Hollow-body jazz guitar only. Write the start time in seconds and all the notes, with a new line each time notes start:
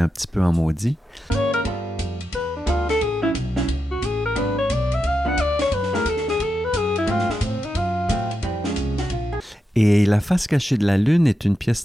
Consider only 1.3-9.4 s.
Already playing: D#3 A#3 C#4
1.64 G3 B3 F4 A4
2.66 G3 B3 F4 A4
3.22 F#3 C#4 E4
3.56 F#3 C#4 E4
4.35 F#3 B3 D4
5.25 F3 B3 D4
5.93 F#3 A3 E4 G#4
7.07 F#3 A3 C4
8.09 F#3 A3 C4
8.43 E3 G3 C4
8.65 F3 G#3 C#4
8.99 F#4
9.12 F4
9.33 G#4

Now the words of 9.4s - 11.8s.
Et La face cachée de la Lune est une pièce